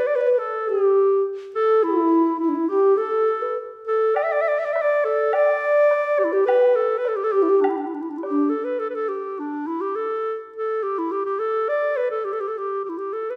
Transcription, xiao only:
0.14 B4
0.21 D5
0.27 B4
0.38 A4
0.69 G4
1.54 A4
1.84 E4
2.42 E4
2.49 D4
2.55 E4
2.69 G4
2.97 A4
3.42 B4
3.86 A4
4.82 D5
5.34 D5
6.33 G4
6.48 B4
7.34 G4
7.42 E4
7.49 G4
8.30 D4

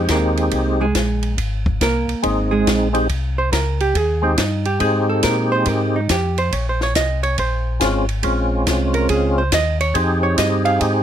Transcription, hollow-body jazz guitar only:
0.11 A#3 A#4
0.81 G#3 G#4
1.82 A#3 A#4
2.51 G#3 G#4
3.38 C5
3.53 A#4
3.81 G4
3.97 G#4
4.23 C4
4.39 D#4
4.66 G4
4.81 G#4
5.10 A4
5.24 A#4
5.52 C5
5.68 A#4
5.96 D#4
6.11 G4
6.38 C5
6.54 C#5
6.69 C5
6.83 C#5
6.96 D#5
7.23 C#5
7.39 C5
8.95 A#4
9.10 G#4
9.38 C5
9.54 D#5
9.81 C#5
9.96 C5
10.23 C#5
10.39 D#5
10.65 F5
10.81 D#5

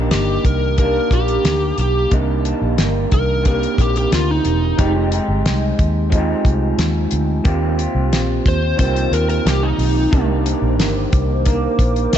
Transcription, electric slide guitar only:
0.12 G4
0.45 A#4
0.79 A#4
1.13 G4
1.81 G4
3.14 A#4
3.48 A#4
3.81 G4
3.98 G4
4.14 F4
4.31 D#4
8.48 C5
8.80 C5
9.13 A#4
9.30 A#4
9.46 G4
9.63 D#4

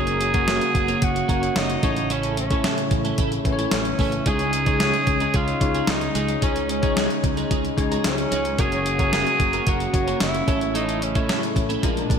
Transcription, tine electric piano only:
Already playing: A#3 C#4 F#4 C#5
0.34 A#3 C#4 F#4 C#5
1.28 A#3 C#4 F#4 C#5
1.83 A2 A3 C#4 E4 C#5
2.50 A3 C#4 E4 C#5
3.44 A3 C#4 E4 B4
3.52 C#5
4.26 C#3 G#3 C#4 D#4 C#5
4.66 G#3 C#4 D#4 C#5
5.61 G#3 C#4 D#4 C#5
6.42 C#3 G#3 C#4 D#4 C#5
6.81 G#3 C#4 D#4 C#5
7.77 G#3 C#4 D#4 C#5
8.58 A#3 C#4 F#4 C#5
8.98 A#3 C#4 F#4 C#5
9.94 A#3 C#4 F#4 C#5
10.47 A2 A3 C#4 E4 C#5
11.15 A3 C#4 E4 C#5
11.82 A#2 G#3 D4 F4 A#4
12.10 D5

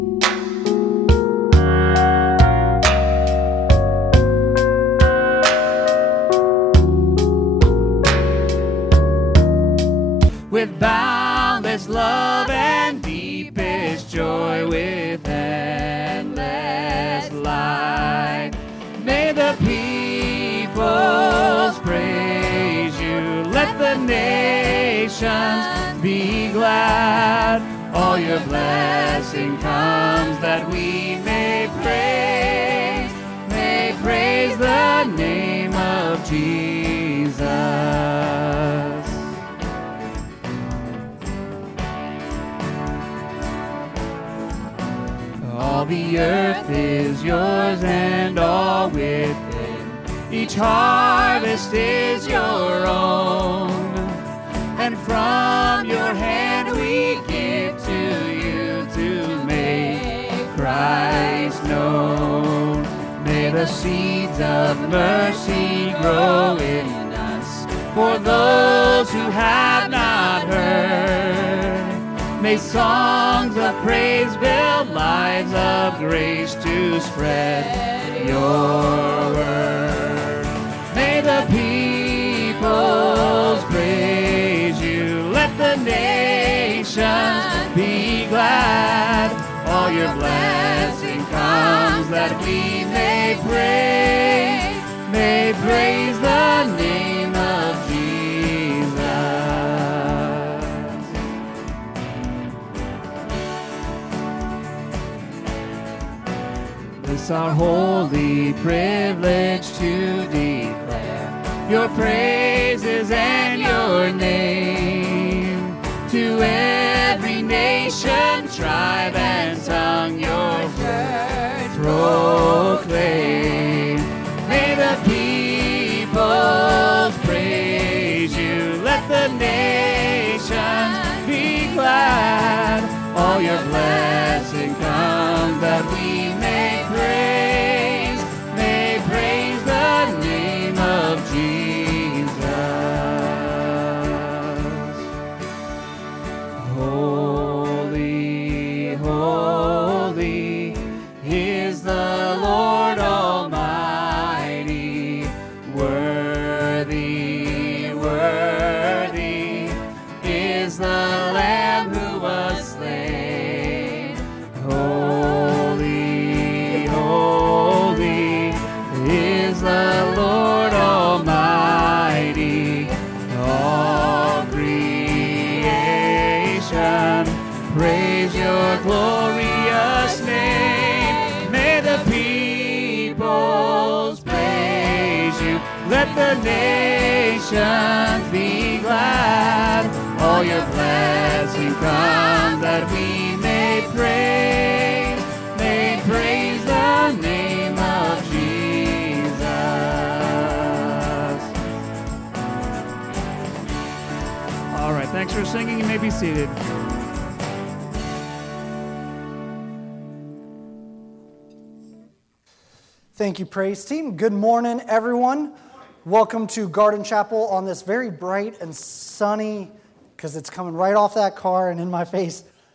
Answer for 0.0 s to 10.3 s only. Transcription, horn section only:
1.52 C#3 A#3 F#4
2.39 F#3 F4 A#4
5.00 D#3 C4 F#4

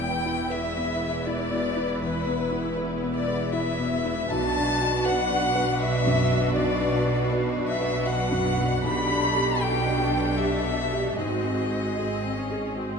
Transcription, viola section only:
Already playing: B3 E4
4.30 D4 F#4
8.84 D4 G4
9.60 D4 G4
11.17 C4 F#4
11.97 C4
12.36 C#4
12.76 C4

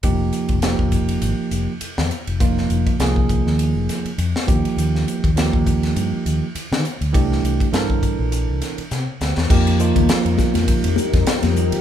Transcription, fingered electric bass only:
0.04 F1
0.49 F1
0.79 F1
1.21 G#1
1.51 F1
1.81 muted fingered electric bass stroke
1.98 F2
2.27 F1
2.70 F1
2.99 C2
3.46 D#2
3.75 F1
4.05 muted fingered electric bass stroke
4.18 F2
4.48 D#2
4.77 D#2
5.24 D#2
5.54 D#2
5.96 G2
6.13 muted fingered electric bass stroke
6.26 D#2
6.55 muted fingered electric bass stroke
6.72 D#3
7.01 D2
7.14 C2
7.43 C2
7.73 G2
8.19 A#1
8.48 C2
8.78 muted fingered electric bass stroke
8.91 C3
9.21 D2
9.37 E2
9.50 F2
9.96 D#2
10.09 muted fingered electric bass stroke
10.25 F2
10.55 F2
10.84 F2
11.14 F2
11.27 muted fingered electric bass stroke
11.43 F2
11.73 F3

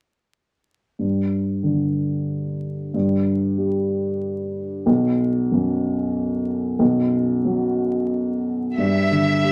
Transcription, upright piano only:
0.99 G2
1.63 D3
2.94 G2
3.58 G3
4.86 B1
5.52 F#2
6.79 B1
7.45 F#3
8.78 G2
9.11 D3
9.43 G3

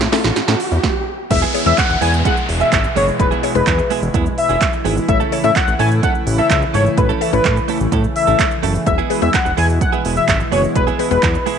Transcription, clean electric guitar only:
0.00 muted clean electric guitar stroke
0.12 A3 C#4 E4 A4
0.24 A3 C#4 E4 A4
0.48 A3 C#4 E4 A4
0.60 muted clean electric guitar stroke
0.71 muted clean electric guitar stroke
1.30 muted clean electric guitar stroke
1.42 G#3 B3 E4 G#4
1.54 G#3 B3 E4 G#4
1.66 muted clean electric guitar stroke
1.78 muted clean electric guitar stroke
1.89 muted clean electric guitar stroke
2.01 G#3 B3 E4 G#4
2.13 muted clean electric guitar stroke
2.25 G#3 B3 E4 G#4
2.37 muted clean electric guitar stroke
2.48 muted clean electric guitar stroke
2.60 G#3 B3 E4 G#4
2.84 muted clean electric guitar stroke
2.96 G#3 B3 E4 G#4
3.08 muted clean electric guitar stroke
3.19 muted clean electric guitar stroke
3.31 G#3 B3 E4 G#4
3.43 G#3 B3 E4 G#4
3.55 muted clean electric guitar stroke
3.67 muted clean electric guitar stroke
3.78 muted clean electric guitar stroke
3.90 G#3 B3 E4 G#4
4.02 muted clean electric guitar stroke
4.14 G#3 B3 E4 G#4
4.26 muted clean electric guitar stroke
4.38 muted clean electric guitar stroke
4.49 G#3 B3 E4 G#4
4.73 muted clean electric guitar stroke
4.85 G#3 B3 E4 G#4
4.97 muted clean electric guitar stroke
5.08 muted clean electric guitar stroke
5.20 A3 C#4 E4 A4
5.32 A3 C#4 E4 A4
5.44 muted clean electric guitar stroke
5.56 muted clean electric guitar stroke
5.68 muted clean electric guitar stroke
5.79 A3 C#4 E4 A4
5.91 muted clean electric guitar stroke
6.03 A3 C#4 E4 A4
6.15 muted clean electric guitar stroke
6.27 muted clean electric guitar stroke
6.38 A3 C#4 E4 A4
6.62 muted clean electric guitar stroke
6.74 A3 C#4 E4 A4
6.86 muted clean electric guitar stroke
6.98 muted clean electric guitar stroke
7.09 A3 C#4 E4 A4
7.21 A3 C#4 E4 A4
7.33 muted clean electric guitar stroke
7.45 muted clean electric guitar stroke
7.56 muted clean electric guitar stroke
7.68 A3 C#4 E4 A4
7.80 muted clean electric guitar stroke
7.92 A3 C#4 E4 A4
8.04 muted clean electric guitar stroke
8.16 muted clean electric guitar stroke
8.27 A3 C#4 E4 A4
8.51 muted clean electric guitar stroke
8.63 A3 C#4 E4 A4
8.75 muted clean electric guitar stroke
8.86 muted clean electric guitar stroke
8.98 G#3 B3 E4 G#4
9.10 G#3 B3 E4 G#4
9.22 muted clean electric guitar stroke
9.33 muted clean electric guitar stroke
9.45 muted clean electric guitar stroke
9.57 G#3 B3 E4 G#4
9.69 muted clean electric guitar stroke
9.81 muted clean electric guitar stroke
9.92 G#3 B3 E4 G#4
10.04 G#3 B3 E4 G#4
10.16 muted clean electric guitar stroke
10.40 muted clean electric guitar stroke
10.52 G#3 B3 E4 G#4
10.63 muted clean electric guitar stroke
10.75 muted clean electric guitar stroke
10.87 G#3 B3 E4 G#4
10.99 G#3 B3 E4 G#4
11.23 muted clean electric guitar stroke
11.34 muted clean electric guitar stroke
11.46 G#3 B3 E4 G#4

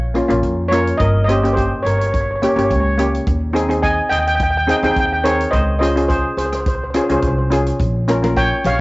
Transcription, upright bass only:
Already playing: A#1
0.31 A#1
0.43 F2
1.00 G1
1.85 G1
2.56 G1
2.71 C#2
3.27 D#2
4.11 D#2
4.83 D#2
4.96 D#2
5.53 C#2
6.37 C#2
7.09 C#2
7.22 C2
7.80 A#1
8.65 A#1

